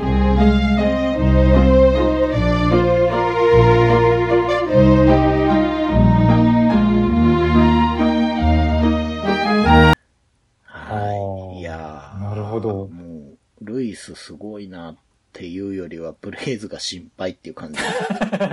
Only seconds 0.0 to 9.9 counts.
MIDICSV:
0, 0, Header, 1, 9, 480
1, 0, Start_track
1, 0, Key_signature, -3, "major"
1, 0, Tempo, 385852
1, 15, Time_signature, 3, 2, 24, 8
1, 3376, Tempo, 395257
1, 6256, Tempo, 402414
1, 7696, Tempo, 421644
1, 11056, Tempo, 401070
1, 11882, End_track
2, 0, Start_track
2, 0, Title_t, "Violin section"
2, 0, Program_c, 0, 48
2, 500, Note_on_c, 0, 75, 46
2, 599, Note_off_c, 0, 75, 0
2, 971, Note_on_c, 0, 75, 55
2, 1071, Note_off_c, 0, 75, 0
2, 1915, Note_on_c, 0, 75, 52
2, 2014, Note_off_c, 0, 75, 0
2, 2422, Note_on_c, 0, 75, 53
2, 2522, Note_off_c, 0, 75, 0
2, 3380, Note_on_c, 0, 74, 57
2, 3477, Note_off_c, 0, 74, 0
2, 3870, Note_on_c, 0, 74, 59
2, 3967, Note_off_c, 0, 74, 0
2, 4807, Note_on_c, 0, 74, 54
2, 4904, Note_off_c, 0, 74, 0
2, 5307, Note_on_c, 0, 74, 60
2, 5405, Note_off_c, 0, 74, 0
2, 6267, Note_on_c, 0, 79, 55
2, 6363, Note_off_c, 0, 79, 0
2, 6755, Note_on_c, 0, 79, 57
2, 6851, Note_off_c, 0, 79, 0
2, 7697, Note_on_c, 0, 79, 47
2, 7788, Note_off_c, 0, 79, 0
2, 8160, Note_on_c, 0, 80, 55
2, 8251, Note_off_c, 0, 80, 0
2, 9139, Note_on_c, 0, 82, 73
2, 9597, Note_off_c, 0, 82, 0
2, 9618, Note_on_c, 0, 79, 70
2, 10081, Note_off_c, 0, 79, 0
2, 10100, Note_on_c, 0, 77, 66
2, 10567, Note_off_c, 0, 77, 0
2, 10572, Note_on_c, 0, 75, 61
2, 11061, Note_off_c, 0, 75, 0
2, 11073, Note_on_c, 0, 79, 61
2, 11082, Note_off_c, 0, 79, 0
2, 11082, Note_on_c, 0, 79, 80
2, 11303, Note_off_c, 0, 79, 0
2, 11310, Note_on_c, 0, 80, 83
2, 11546, Note_off_c, 0, 80, 0
2, 11552, Note_on_c, 0, 82, 108
2, 11882, Note_off_c, 0, 82, 0
2, 11882, End_track
3, 0, Start_track
3, 0, Title_t, "Flute section"
3, 0, Program_c, 1, 73
3, 11047, Note_on_c, 1, 75, 72
3, 11284, Note_off_c, 1, 75, 0
3, 11293, Note_on_c, 1, 77, 62
3, 11365, Note_off_c, 1, 77, 0
3, 11540, Note_on_c, 1, 79, 93
3, 11882, Note_off_c, 1, 79, 0
3, 11882, End_track
4, 0, Start_track
4, 0, Title_t, "Violin section"
4, 0, Program_c, 2, 48
4, 12, Note_on_c, 2, 68, 80
4, 479, Note_off_c, 2, 68, 0
4, 487, Note_on_c, 2, 77, 83
4, 979, Note_on_c, 2, 75, 78
4, 983, Note_off_c, 2, 77, 0
4, 1446, Note_off_c, 2, 75, 0
4, 1447, Note_on_c, 2, 72, 97
4, 2868, Note_off_c, 2, 72, 0
4, 2902, Note_on_c, 2, 74, 92
4, 3368, Note_off_c, 2, 74, 0
4, 3389, Note_on_c, 2, 72, 81
4, 3865, Note_on_c, 2, 70, 108
4, 3874, Note_off_c, 2, 72, 0
4, 5520, Note_off_c, 2, 70, 0
4, 5544, Note_on_c, 2, 74, 90
4, 5637, Note_off_c, 2, 74, 0
4, 5773, Note_on_c, 2, 72, 99
4, 6241, Note_off_c, 2, 72, 0
4, 6254, Note_on_c, 2, 67, 80
4, 6742, Note_on_c, 2, 65, 81
4, 6751, Note_off_c, 2, 67, 0
4, 7215, Note_off_c, 2, 65, 0
4, 7226, Note_on_c, 2, 63, 90
4, 8181, Note_off_c, 2, 63, 0
4, 8189, Note_on_c, 2, 65, 77
4, 8638, Note_off_c, 2, 65, 0
4, 8652, Note_on_c, 2, 65, 96
4, 9609, Note_off_c, 2, 65, 0
4, 9634, Note_on_c, 2, 63, 70
4, 11310, Note_off_c, 2, 63, 0
4, 11559, Note_on_c, 2, 70, 72
4, 11882, Note_off_c, 2, 70, 0
4, 11882, End_track
5, 0, Start_track
5, 0, Title_t, "Oboe"
5, 0, Program_c, 3, 68
5, 11063, Note_on_c, 3, 67, 64
5, 11293, Note_off_c, 3, 67, 0
5, 11305, Note_on_c, 3, 68, 63
5, 11539, Note_off_c, 3, 68, 0
5, 11547, Note_on_c, 3, 70, 90
5, 11882, Note_off_c, 3, 70, 0
5, 11882, End_track
6, 0, Start_track
6, 0, Title_t, "Viola section"
6, 0, Program_c, 4, 48
6, 492, Note_on_c, 4, 68, 48
6, 499, Note_on_c, 4, 56, 50
6, 591, Note_off_c, 4, 68, 0
6, 598, Note_off_c, 4, 56, 0
6, 994, Note_on_c, 4, 56, 49
6, 996, Note_on_c, 4, 68, 51
6, 1093, Note_off_c, 4, 56, 0
6, 1096, Note_off_c, 4, 68, 0
6, 1933, Note_on_c, 4, 56, 50
6, 1934, Note_on_c, 4, 65, 56
6, 2032, Note_off_c, 4, 56, 0
6, 2033, Note_off_c, 4, 65, 0
6, 2437, Note_on_c, 4, 56, 54
6, 2445, Note_on_c, 4, 65, 49
6, 2537, Note_off_c, 4, 56, 0
6, 2545, Note_off_c, 4, 65, 0
6, 3381, Note_on_c, 4, 65, 58
6, 3383, Note_on_c, 4, 58, 53
6, 3479, Note_off_c, 4, 65, 0
6, 3480, Note_off_c, 4, 58, 0
6, 3866, Note_on_c, 4, 58, 49
6, 3870, Note_on_c, 4, 65, 55
6, 3963, Note_off_c, 4, 58, 0
6, 3967, Note_off_c, 4, 65, 0
6, 4819, Note_on_c, 4, 58, 58
6, 4823, Note_on_c, 4, 65, 53
6, 4916, Note_off_c, 4, 58, 0
6, 4921, Note_off_c, 4, 65, 0
6, 5310, Note_on_c, 4, 65, 55
6, 5318, Note_on_c, 4, 58, 52
6, 5407, Note_off_c, 4, 65, 0
6, 5415, Note_off_c, 4, 58, 0
6, 6251, Note_on_c, 4, 63, 56
6, 6256, Note_on_c, 4, 55, 55
6, 6347, Note_off_c, 4, 63, 0
6, 6351, Note_off_c, 4, 55, 0
6, 6749, Note_on_c, 4, 55, 51
6, 6755, Note_on_c, 4, 63, 52
6, 6845, Note_off_c, 4, 55, 0
6, 6850, Note_off_c, 4, 63, 0
6, 7687, Note_on_c, 4, 63, 54
6, 7688, Note_on_c, 4, 58, 53
6, 7778, Note_off_c, 4, 63, 0
6, 7779, Note_off_c, 4, 58, 0
6, 8161, Note_on_c, 4, 62, 47
6, 8162, Note_on_c, 4, 58, 51
6, 8252, Note_off_c, 4, 62, 0
6, 8253, Note_off_c, 4, 58, 0
6, 9117, Note_on_c, 4, 58, 46
6, 9120, Note_on_c, 4, 63, 47
6, 9208, Note_off_c, 4, 58, 0
6, 9211, Note_off_c, 4, 63, 0
6, 9633, Note_on_c, 4, 63, 46
6, 9636, Note_on_c, 4, 58, 50
6, 9725, Note_off_c, 4, 63, 0
6, 9727, Note_off_c, 4, 58, 0
6, 10575, Note_on_c, 4, 58, 51
6, 10578, Note_on_c, 4, 63, 51
6, 10666, Note_off_c, 4, 58, 0
6, 10669, Note_off_c, 4, 63, 0
6, 11081, Note_on_c, 4, 58, 44
6, 11081, Note_on_c, 4, 63, 45
6, 11089, Note_on_c, 4, 67, 65
6, 11176, Note_off_c, 4, 58, 0
6, 11177, Note_off_c, 4, 63, 0
6, 11183, Note_off_c, 4, 67, 0
6, 11341, Note_on_c, 4, 68, 65
6, 11429, Note_off_c, 4, 68, 0
6, 11564, Note_on_c, 4, 70, 93
6, 11882, Note_off_c, 4, 70, 0
6, 11882, End_track
7, 0, Start_track
7, 0, Title_t, "Cello section"
7, 0, Program_c, 5, 48
7, 11, Note_on_c, 5, 60, 72
7, 479, Note_off_c, 5, 60, 0
7, 496, Note_on_c, 5, 56, 64
7, 988, Note_off_c, 5, 56, 0
7, 997, Note_on_c, 5, 60, 64
7, 1454, Note_off_c, 5, 60, 0
7, 1458, Note_on_c, 5, 63, 78
7, 1918, Note_off_c, 5, 63, 0
7, 1930, Note_on_c, 5, 60, 70
7, 2426, Note_off_c, 5, 60, 0
7, 2426, Note_on_c, 5, 63, 71
7, 2890, Note_off_c, 5, 63, 0
7, 2907, Note_on_c, 5, 62, 78
7, 3380, Note_off_c, 5, 62, 0
7, 3380, Note_on_c, 5, 65, 80
7, 5783, Note_on_c, 5, 63, 81
7, 5784, Note_off_c, 5, 65, 0
7, 7192, Note_off_c, 5, 63, 0
7, 7224, Note_on_c, 5, 55, 69
7, 7696, Note_on_c, 5, 58, 69
7, 7697, Note_off_c, 5, 55, 0
7, 8169, Note_off_c, 5, 58, 0
7, 8175, Note_on_c, 5, 56, 63
7, 8647, Note_off_c, 5, 56, 0
7, 8653, Note_on_c, 5, 58, 65
7, 11261, Note_off_c, 5, 58, 0
7, 11555, Note_on_c, 5, 51, 78
7, 11882, Note_off_c, 5, 51, 0
7, 11882, End_track
8, 0, Start_track
8, 0, Title_t, "French horn section"
8, 0, Program_c, 6, 60
8, 11038, Note_on_c, 6, 55, 62
8, 11154, Note_off_c, 6, 55, 0
8, 11300, Note_on_c, 6, 56, 75
8, 11518, Note_on_c, 6, 58, 98
8, 11536, Note_off_c, 6, 56, 0
8, 11882, Note_off_c, 6, 58, 0
8, 11882, End_track
9, 0, Start_track
9, 0, Title_t, "Double bass section"
9, 0, Program_c, 7, 48
9, 21, Note_on_c, 7, 36, 68
9, 410, Note_off_c, 7, 36, 0
9, 1452, Note_on_c, 7, 36, 69
9, 1842, Note_off_c, 7, 36, 0
9, 2899, Note_on_c, 7, 34, 68
9, 3293, Note_off_c, 7, 34, 0
9, 4342, Note_on_c, 7, 34, 72
9, 4734, Note_off_c, 7, 34, 0
9, 5789, Note_on_c, 7, 36, 73
9, 6176, Note_off_c, 7, 36, 0
9, 7223, Note_on_c, 7, 34, 68
9, 7614, Note_off_c, 7, 34, 0
9, 8173, Note_on_c, 7, 34, 62
9, 8570, Note_off_c, 7, 34, 0
9, 8640, Note_on_c, 7, 39, 67
9, 9043, Note_off_c, 7, 39, 0
9, 10094, Note_on_c, 7, 39, 61
9, 10482, Note_off_c, 7, 39, 0
9, 11551, Note_on_c, 7, 39, 76
9, 11882, Note_off_c, 7, 39, 0
9, 11882, End_track
0, 0, End_of_file